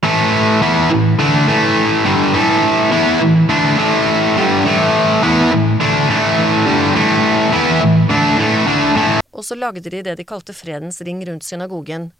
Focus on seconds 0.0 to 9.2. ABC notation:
X:1
M:4/4
L:1/8
Q:1/4=104
K:C
V:1 name="Overdriven electric guitar" clef=bass
[A,,E,A,]2 [E,B,E] [A,,E,] [D,A,D] [A,,E,A,]2 [G,,D,G,] | [A,,E,A,]2 [E,B,E] [A,,E,] [D,A,D] [A,,E,A,]2 [G,,D,G,] | [A,,E,A,]2 [E,B,E] [A,,E,] [D,A,D] [A,,E,A,]2 [G,,D,G,] | [A,,E,A,]2 [E,B,E] [A,,E,] [D,A,D] [A,,E,A,] [D,A,D] [A,,E,A,] |]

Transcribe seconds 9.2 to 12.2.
Og så lagde de det de kalte Fredens ring rundt synagogen.